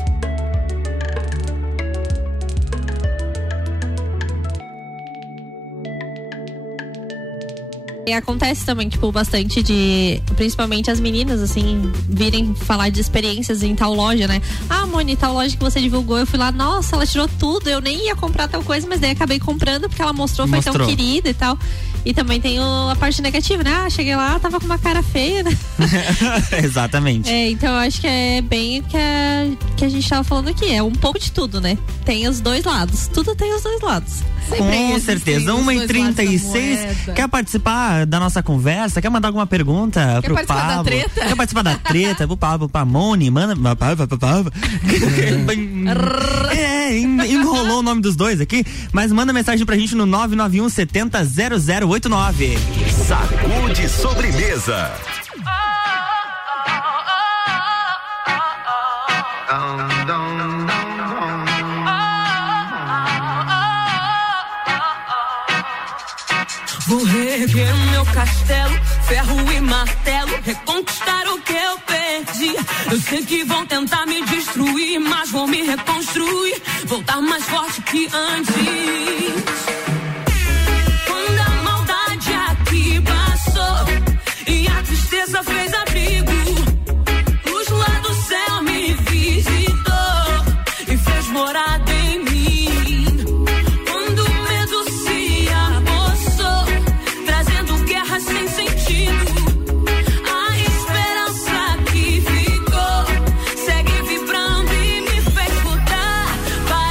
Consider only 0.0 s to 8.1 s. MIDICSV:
0, 0, Header, 1, 7, 480
1, 0, Start_track
1, 0, Tempo, 625000
1, 1614, Time_signature, 4, 2, 24, 8
1, 6198, End_track
2, 0, Start_track
2, 0, Title_t, "Soft synth lead"
2, 0, Program_c, 0, 80
2, 0, Note_on_c, 0, 78, 125
2, 175, Note_on_c, 0, 76, 110
2, 186, Note_off_c, 0, 78, 0
2, 654, Note_on_c, 0, 74, 90
2, 666, Note_off_c, 0, 76, 0
2, 1134, Note_off_c, 0, 74, 0
2, 1374, Note_on_c, 0, 73, 124
2, 2063, Note_off_c, 0, 73, 0
2, 2334, Note_on_c, 0, 74, 127
2, 3263, Note_off_c, 0, 74, 0
2, 3533, Note_on_c, 0, 78, 125
2, 4494, Note_on_c, 0, 76, 114
2, 4506, Note_off_c, 0, 78, 0
2, 5453, Note_on_c, 0, 74, 112
2, 5465, Note_off_c, 0, 76, 0
2, 6198, Note_off_c, 0, 74, 0
2, 6198, End_track
3, 0, Start_track
3, 0, Title_t, "Synth arpeggio sound"
3, 0, Program_c, 1, 84
3, 54, Note_on_c, 1, 50, 74
3, 166, Note_off_c, 1, 50, 0
3, 174, Note_on_c, 1, 61, 84
3, 286, Note_off_c, 1, 61, 0
3, 294, Note_on_c, 1, 69, 74
3, 406, Note_off_c, 1, 69, 0
3, 414, Note_on_c, 1, 74, 77
3, 459, Note_off_c, 1, 74, 0
3, 533, Note_on_c, 1, 66, 75
3, 608, Note_off_c, 1, 66, 0
3, 654, Note_on_c, 1, 68, 84
3, 699, Note_off_c, 1, 68, 0
3, 774, Note_on_c, 1, 74, 79
3, 849, Note_off_c, 1, 74, 0
3, 894, Note_on_c, 1, 68, 74
3, 969, Note_off_c, 1, 68, 0
3, 1014, Note_on_c, 1, 50, 77
3, 1126, Note_off_c, 1, 50, 0
3, 1134, Note_on_c, 1, 62, 100
3, 1246, Note_off_c, 1, 62, 0
3, 1254, Note_on_c, 1, 69, 73
3, 1366, Note_off_c, 1, 69, 0
3, 1374, Note_on_c, 1, 64, 100
3, 1486, Note_off_c, 1, 64, 0
3, 1494, Note_on_c, 1, 66, 79
3, 1568, Note_off_c, 1, 66, 0
3, 1614, Note_on_c, 1, 61, 83
3, 1658, Note_off_c, 1, 61, 0
3, 1734, Note_on_c, 1, 73, 73
3, 1808, Note_off_c, 1, 73, 0
3, 1854, Note_on_c, 1, 66, 79
3, 1929, Note_off_c, 1, 66, 0
3, 1974, Note_on_c, 1, 49, 74
3, 2086, Note_off_c, 1, 49, 0
3, 2094, Note_on_c, 1, 59, 83
3, 2206, Note_off_c, 1, 59, 0
3, 2214, Note_on_c, 1, 68, 74
3, 2326, Note_off_c, 1, 68, 0
3, 2333, Note_on_c, 1, 73, 79
3, 2378, Note_off_c, 1, 73, 0
3, 2454, Note_on_c, 1, 64, 77
3, 2528, Note_off_c, 1, 64, 0
3, 2574, Note_on_c, 1, 69, 87
3, 2619, Note_off_c, 1, 69, 0
3, 2694, Note_on_c, 1, 76, 82
3, 2768, Note_off_c, 1, 76, 0
3, 2814, Note_on_c, 1, 64, 75
3, 2926, Note_off_c, 1, 64, 0
3, 2933, Note_on_c, 1, 59, 100
3, 3008, Note_off_c, 1, 59, 0
3, 3053, Note_on_c, 1, 71, 81
3, 3128, Note_off_c, 1, 71, 0
3, 3173, Note_on_c, 1, 66, 76
3, 3248, Note_off_c, 1, 66, 0
3, 3294, Note_on_c, 1, 71, 74
3, 3339, Note_off_c, 1, 71, 0
3, 3414, Note_on_c, 1, 76, 79
3, 3488, Note_off_c, 1, 76, 0
3, 6198, End_track
4, 0, Start_track
4, 0, Title_t, "String machine"
4, 0, Program_c, 2, 50
4, 0, Note_on_c, 2, 49, 73
4, 0, Note_on_c, 2, 50, 80
4, 0, Note_on_c, 2, 57, 75
4, 0, Note_on_c, 2, 66, 71
4, 0, Note_on_c, 2, 69, 86
4, 1583, Note_off_c, 2, 57, 0
4, 1583, Note_off_c, 2, 69, 0
4, 1595, Note_off_c, 2, 49, 0
4, 1595, Note_off_c, 2, 50, 0
4, 1595, Note_off_c, 2, 66, 0
4, 1612, Note_on_c, 2, 49, 76
4, 1612, Note_on_c, 2, 59, 74
4, 1613, Note_on_c, 2, 56, 71
4, 1613, Note_on_c, 2, 64, 77
4, 1613, Note_on_c, 2, 68, 88
4, 2563, Note_off_c, 2, 49, 0
4, 2564, Note_off_c, 2, 56, 0
4, 2564, Note_off_c, 2, 68, 0
4, 2574, Note_on_c, 2, 50, 83
4, 2574, Note_on_c, 2, 57, 76
4, 2574, Note_on_c, 2, 69, 89
4, 3514, Note_off_c, 2, 59, 0
4, 3514, Note_off_c, 2, 64, 0
4, 3524, Note_off_c, 2, 50, 0
4, 3524, Note_off_c, 2, 57, 0
4, 3524, Note_off_c, 2, 69, 0
4, 3533, Note_on_c, 2, 50, 78
4, 3533, Note_on_c, 2, 57, 72
4, 3533, Note_on_c, 2, 61, 74
4, 3533, Note_on_c, 2, 66, 72
4, 3533, Note_on_c, 2, 69, 88
4, 5434, Note_off_c, 2, 50, 0
4, 5434, Note_off_c, 2, 61, 0
4, 5434, Note_off_c, 2, 66, 0
4, 5452, Note_on_c, 2, 47, 71
4, 5452, Note_on_c, 2, 48, 83
4, 5452, Note_on_c, 2, 64, 73
4, 6198, Note_off_c, 2, 47, 0
4, 6198, Note_off_c, 2, 48, 0
4, 6198, Note_off_c, 2, 57, 0
4, 6198, Note_off_c, 2, 64, 0
4, 6198, Note_off_c, 2, 69, 0
4, 6198, End_track
5, 0, Start_track
5, 0, Title_t, "Sub bass"
5, 0, Program_c, 3, 38
5, 0, Note_on_c, 3, 38, 92
5, 1590, Note_off_c, 3, 38, 0
5, 1614, Note_on_c, 3, 37, 90
5, 2550, Note_off_c, 3, 37, 0
5, 2573, Note_on_c, 3, 40, 88
5, 3509, Note_off_c, 3, 40, 0
5, 6198, End_track
6, 0, Start_track
6, 0, Title_t, "Percussion blips"
6, 774, Note_on_c, 9, 76, 61
6, 804, Note_off_c, 9, 76, 0
6, 804, Note_on_c, 9, 76, 47
6, 834, Note_off_c, 9, 76, 0
6, 834, Note_on_c, 9, 76, 41
6, 864, Note_off_c, 9, 76, 0
6, 864, Note_on_c, 9, 76, 31
6, 941, Note_off_c, 9, 76, 0
6, 1014, Note_on_c, 9, 76, 53
6, 1091, Note_off_c, 9, 76, 0
6, 1374, Note_on_c, 9, 76, 84
6, 1450, Note_off_c, 9, 76, 0
6, 2213, Note_on_c, 9, 76, 64
6, 2290, Note_off_c, 9, 76, 0
6, 2693, Note_on_c, 9, 76, 63
6, 2770, Note_off_c, 9, 76, 0
6, 2933, Note_on_c, 9, 76, 57
6, 3010, Note_off_c, 9, 76, 0
6, 3233, Note_on_c, 9, 76, 88
6, 3310, Note_off_c, 9, 76, 0
6, 4613, Note_on_c, 9, 76, 59
6, 4690, Note_off_c, 9, 76, 0
6, 4853, Note_on_c, 9, 76, 51
6, 4930, Note_off_c, 9, 76, 0
6, 5214, Note_on_c, 9, 76, 83
6, 5291, Note_off_c, 9, 76, 0
6, 6054, Note_on_c, 9, 76, 58
6, 6131, Note_off_c, 9, 76, 0
6, 6198, End_track
7, 0, Start_track
7, 0, Title_t, "Drums"
7, 54, Note_on_c, 9, 36, 114
7, 54, Note_on_c, 9, 42, 52
7, 130, Note_off_c, 9, 36, 0
7, 131, Note_off_c, 9, 42, 0
7, 174, Note_on_c, 9, 37, 115
7, 174, Note_on_c, 9, 42, 67
7, 251, Note_off_c, 9, 37, 0
7, 251, Note_off_c, 9, 42, 0
7, 294, Note_on_c, 9, 42, 36
7, 370, Note_off_c, 9, 42, 0
7, 414, Note_on_c, 9, 36, 109
7, 491, Note_off_c, 9, 36, 0
7, 534, Note_on_c, 9, 42, 50
7, 611, Note_off_c, 9, 42, 0
7, 654, Note_on_c, 9, 42, 62
7, 730, Note_off_c, 9, 42, 0
7, 894, Note_on_c, 9, 37, 113
7, 894, Note_on_c, 9, 42, 16
7, 924, Note_off_c, 9, 42, 0
7, 924, Note_on_c, 9, 42, 18
7, 953, Note_off_c, 9, 42, 0
7, 953, Note_on_c, 9, 42, 21
7, 971, Note_off_c, 9, 37, 0
7, 984, Note_off_c, 9, 42, 0
7, 984, Note_on_c, 9, 42, 23
7, 1014, Note_off_c, 9, 42, 0
7, 1014, Note_on_c, 9, 42, 52
7, 1044, Note_off_c, 9, 42, 0
7, 1044, Note_on_c, 9, 42, 26
7, 1074, Note_off_c, 9, 42, 0
7, 1074, Note_on_c, 9, 42, 30
7, 1103, Note_off_c, 9, 42, 0
7, 1103, Note_on_c, 9, 42, 33
7, 1133, Note_off_c, 9, 42, 0
7, 1133, Note_on_c, 9, 42, 62
7, 1210, Note_off_c, 9, 42, 0
7, 1493, Note_on_c, 9, 42, 51
7, 1570, Note_off_c, 9, 42, 0
7, 1574, Note_on_c, 9, 42, 41
7, 1614, Note_off_c, 9, 42, 0
7, 1614, Note_on_c, 9, 36, 99
7, 1614, Note_on_c, 9, 42, 65
7, 1654, Note_off_c, 9, 42, 0
7, 1654, Note_on_c, 9, 42, 33
7, 1690, Note_off_c, 9, 36, 0
7, 1731, Note_off_c, 9, 42, 0
7, 1854, Note_on_c, 9, 42, 49
7, 1914, Note_off_c, 9, 42, 0
7, 1914, Note_on_c, 9, 42, 67
7, 1934, Note_off_c, 9, 42, 0
7, 1934, Note_on_c, 9, 42, 38
7, 1974, Note_off_c, 9, 42, 0
7, 1974, Note_on_c, 9, 36, 114
7, 1974, Note_on_c, 9, 42, 49
7, 2014, Note_off_c, 9, 42, 0
7, 2014, Note_on_c, 9, 42, 41
7, 2050, Note_off_c, 9, 36, 0
7, 2053, Note_off_c, 9, 42, 0
7, 2053, Note_on_c, 9, 42, 34
7, 2093, Note_off_c, 9, 42, 0
7, 2093, Note_on_c, 9, 37, 121
7, 2093, Note_on_c, 9, 42, 72
7, 2134, Note_off_c, 9, 42, 0
7, 2134, Note_on_c, 9, 42, 24
7, 2170, Note_off_c, 9, 37, 0
7, 2173, Note_off_c, 9, 42, 0
7, 2173, Note_on_c, 9, 42, 20
7, 2213, Note_off_c, 9, 42, 0
7, 2213, Note_on_c, 9, 42, 18
7, 2243, Note_off_c, 9, 42, 0
7, 2243, Note_on_c, 9, 42, 22
7, 2273, Note_off_c, 9, 42, 0
7, 2273, Note_on_c, 9, 42, 26
7, 2303, Note_off_c, 9, 42, 0
7, 2303, Note_on_c, 9, 42, 32
7, 2334, Note_on_c, 9, 36, 109
7, 2380, Note_off_c, 9, 42, 0
7, 2410, Note_off_c, 9, 36, 0
7, 2453, Note_on_c, 9, 42, 54
7, 2530, Note_off_c, 9, 42, 0
7, 2573, Note_on_c, 9, 42, 66
7, 2650, Note_off_c, 9, 42, 0
7, 2813, Note_on_c, 9, 42, 37
7, 2890, Note_off_c, 9, 42, 0
7, 2933, Note_on_c, 9, 42, 53
7, 3010, Note_off_c, 9, 42, 0
7, 3053, Note_on_c, 9, 42, 65
7, 3130, Note_off_c, 9, 42, 0
7, 3293, Note_on_c, 9, 42, 39
7, 3370, Note_off_c, 9, 42, 0
7, 3414, Note_on_c, 9, 42, 24
7, 3453, Note_off_c, 9, 42, 0
7, 3453, Note_on_c, 9, 42, 35
7, 3493, Note_off_c, 9, 42, 0
7, 3493, Note_on_c, 9, 42, 42
7, 3533, Note_off_c, 9, 42, 0
7, 3533, Note_on_c, 9, 42, 65
7, 3610, Note_off_c, 9, 42, 0
7, 3833, Note_on_c, 9, 42, 29
7, 3893, Note_off_c, 9, 42, 0
7, 3893, Note_on_c, 9, 42, 53
7, 3953, Note_off_c, 9, 42, 0
7, 3953, Note_on_c, 9, 42, 45
7, 4013, Note_off_c, 9, 42, 0
7, 4013, Note_on_c, 9, 42, 67
7, 4089, Note_off_c, 9, 42, 0
7, 4133, Note_on_c, 9, 42, 37
7, 4210, Note_off_c, 9, 42, 0
7, 4493, Note_on_c, 9, 42, 61
7, 4570, Note_off_c, 9, 42, 0
7, 4734, Note_on_c, 9, 42, 36
7, 4810, Note_off_c, 9, 42, 0
7, 4853, Note_on_c, 9, 42, 53
7, 4930, Note_off_c, 9, 42, 0
7, 4973, Note_on_c, 9, 42, 64
7, 5050, Note_off_c, 9, 42, 0
7, 5214, Note_on_c, 9, 42, 38
7, 5291, Note_off_c, 9, 42, 0
7, 5334, Note_on_c, 9, 42, 51
7, 5411, Note_off_c, 9, 42, 0
7, 5454, Note_on_c, 9, 42, 66
7, 5531, Note_off_c, 9, 42, 0
7, 5694, Note_on_c, 9, 42, 51
7, 5754, Note_off_c, 9, 42, 0
7, 5754, Note_on_c, 9, 42, 67
7, 5814, Note_off_c, 9, 42, 0
7, 5814, Note_on_c, 9, 42, 53
7, 5891, Note_off_c, 9, 42, 0
7, 5934, Note_on_c, 9, 42, 67
7, 6011, Note_off_c, 9, 42, 0
7, 6054, Note_on_c, 9, 42, 37
7, 6131, Note_off_c, 9, 42, 0
7, 6198, End_track
0, 0, End_of_file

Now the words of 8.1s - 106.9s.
acontece também, tipo, bastante de. Principalmente as meninas, assim, virem falar de experiências em tal loja, né? Ah, Moni, tal loja que você divulgou, eu fui lá, nossa, ela tirou tudo, eu nem ia comprar tal coisa, mas daí acabei comprando porque ela mostrou, foi tão Mostrou. querida e tal. E também tem o- a parte negativa, né? Ah, cheguei lá, tava com uma cara feia, né? Exatamente. É, então eu acho que é bem o que a, que a gente tava falando aqui. É um pouco de tudo, né? Tem os dois lados. Tudo tem os dois lados. Com certeza. 1h36. Quer participar da nossa conversa? Quer mandar alguma pergunta pro participar da Pablo? treta? Quer participar da treta? pro Pablo, pra Moni? Manda. é, en- enrolou o nome dos dois aqui. Mas manda mensagem pra gente no 991 70 0089. Sacude sobremesa. Vou reerguer o meu castelo, ferro e martelo, reconquistar o eu sei que vão tentar me destruir, mas vou me reconstruir, voltar mais forte que antes.